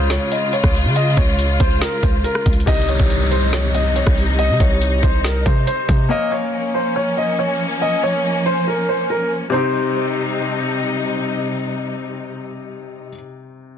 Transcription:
0.00 0.18 C#2 loud
0.00 2.63 C#3 medium
0.00 2.64 C#3 medium
0.00 2.64 G#3 medium
0.00 2.63 C#4 medium
0.00 2.64 F4 medium
0.00 2.64 F4 loud
0.00 2.64 G#4 medium
0.10 0.30 C#5 medium
0.10 cross-stick medium
0.10 snare loud
0.10 closed hi-hat medium
0.31 0.51 D#5 medium
0.31 closed hi-hat medium
0.53 0.73 C#5 medium
0.53 closed hi-hat medium
0.64 0.87 C#2 loud
0.64 kick medium
0.64 cross-stick medium
0.74 open hi-hat medium
0.85 1.16 C#3 loud
0.96 1.16 D#5 medium
0.96 closed hi-hat medium
1.17 1.58 C#2 loud
1.17 1.57 C#5 medium
1.17 kick loud
1.17 closed hi-hat medium
1.39 closed hi-hat loud
1.60 1.81 C#2 loud
1.60 1.80 C5 medium
1.60 kick loud
1.60 closed hi-hat medium
1.81 2.02 A#4 loud
1.81 snare loud
1.81 closed hi-hat medium
2.03 2.24 C#2 loud
2.03 2.23 C5 medium
2.03 kick loud
2.03 closed hi-hat medium
2.24 2.44 A#4 medium
2.24 closed hi-hat medium
2.35 cross-stick medium
2.46 2.66 C#2 loud
2.46 kick medium
2.46 closed hi-hat medium
2.53 closed hi-hat medium
2.60 closed hi-hat medium
2.66 2.98 C2 loud
2.66 6.05 C3 medium
2.66 6.07 C3 medium
2.66 6.06 G3 medium
2.66 6.07 G3 medium
2.66 6.07 D#4 medium
2.66 6.06 D#4 medium
2.66 2.87 D#5 loud
2.66 6.07 D#5 medium
2.66 kick loud
2.66 closed hi-hat medium
2.66 crash medium
2.66 downlifter medium
2.74 closed hi-hat medium
2.82 closed hi-hat medium
2.89 3.29 C#5 medium
2.89 closed hi-hat medium
2.99 4.03 C2 loud
2.99 kick loud
3.10 closed hi-hat medium
3.31 3.51 C5 medium
3.31 closed hi-hat medium
3.53 3.73 C#5 medium
3.53 cross-stick medium
3.53 snare loud
3.53 closed hi-hat medium
3.74 3.94 D#5 medium
3.74 closed hi-hat medium
3.96 4.16 C#5 medium
3.96 closed hi-hat medium
4.07 4.51 C2 loud
4.07 kick medium
4.07 cross-stick medium
4.17 open hi-hat soft
4.39 4.59 D#5 loud
4.39 closed hi-hat medium
4.49 4.60 C3 loud
4.60 5.01 C2 loud
4.60 5.00 C#5 medium
4.60 kick medium
4.60 closed hi-hat medium
4.82 closed hi-hat medium
5.03 5.44 C2 loud
5.03 5.23 C5 medium
5.03 kick medium
5.03 closed hi-hat medium
5.24 5.44 A#4 medium
5.24 snare loud
5.24 closed hi-hat medium
5.46 5.66 C3 loud
5.46 5.66 C5 medium
5.46 kick loud
5.46 closed hi-hat medium
5.67 6.08 C5 medium
5.67 closed hi-hat medium
5.89 6.09 C3 loud
5.89 kick medium
5.89 closed hi-hat medium
6.09 9.50 F3 medium
6.09 9.48 A#3 medium
6.09 9.50 A#3 medium
6.09 9.50 C#4 medium
6.09 9.49 A#4 medium
6.09 9.49 C#5 medium
6.09 6.30 D#5 loud
6.09 9.50 F5 medium
6.32 6.72 C#5 medium
6.74 6.94 C5 medium
6.96 7.16 C#5 medium
7.17 7.37 D#5 medium
7.39 7.59 C#5 medium
7.81 8.02 D#5 loud
8.03 8.43 C#5 medium
8.46 8.66 C5 medium
8.67 8.87 A#4 medium
8.89 9.09 C5 medium
9.10 9.30 A#4 medium
9.50 13.07 C3 medium
9.50 13.10 C3 medium
9.50 13.10 G3 medium
9.50 13.09 C4 medium
9.50 13.10 D#4 medium
9.50 10.78 C5 medium
9.54 13.11 D#4 medium
9.54 13.14 G4 medium

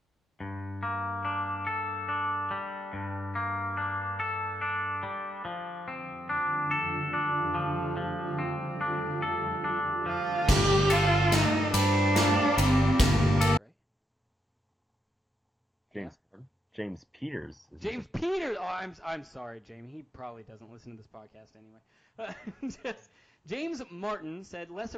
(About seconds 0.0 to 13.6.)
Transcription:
0.40 2.51 G2 soft
0.83 2.93 A#3 soft
1.25 2.08 D4 soft
1.67 4.19 A4 soft
2.09 3.77 D4 soft
2.51 4.61 G3 soft
2.93 5.03 G2 soft
3.35 5.45 A#3 soft
3.77 4.61 D4 soft
4.20 6.71 A4 soft
4.61 5.91 D4 soft
5.03 5.44 G3 soft
5.45 10.45 F2 medium
5.45 10.45 D3 medium
5.45 7.53 F3 soft
5.45 10.45 G3 medium
5.45 10.45 A3 medium
5.45 10.45 F4 medium
5.88 7.97 C4 soft
6.29 7.12 D4 soft
6.71 8.81 A4 soft
7.13 8.80 D4 soft
7.55 7.95 F3 soft
7.97 10.05 F3 soft
8.39 10.48 C4 soft
8.81 9.63 D4 soft
9.22 10.48 A4 soft
9.64 10.48 D4 soft
10.06 10.48 F3 soft
10.06 10.51 F4 medium
10.48 11.43 G1 medium
10.48 12.58 G2 medium
10.48 13.58 G4 medium
10.48 10.93 G4 medium
10.48 13.58 A5 medium
10.48 13.58 D6 medium
10.48 kick medium
10.48 snare soft
10.48 crash medium
10.90 11.35 F4 medium
10.90 13.02 A4 medium
10.90 ride medium
11.32 11.73 D#4 medium
11.32 snare soft
11.32 ride medium
11.73 12.37 G2 medium
11.73 12.56 G3 medium
11.73 12.60 D4 medium
11.73 12.58 C5 medium
11.73 ride medium
12.15 13.58 A#3 soft
12.15 snare soft
12.15 ride medium
12.57 12.89 G1 medium
12.57 13.58 G3 medium
12.57 13.01 C4 medium
12.57 ride medium
12.99 13.58 G1 medium
12.99 13.58 G2 medium
12.99 13.58 A#3 medium
12.99 kick medium
12.99 snare soft
12.99 ride medium
13.41 13.58 A4 medium
13.41 13.58 A#4 medium
13.41 ride medium

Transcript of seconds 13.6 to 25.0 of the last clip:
right? James James Peters. James Peters. Oh, I'm I'm sorry, Jamie. He probably doesn't listen to this podcast anyway. Just- James Martin said lesser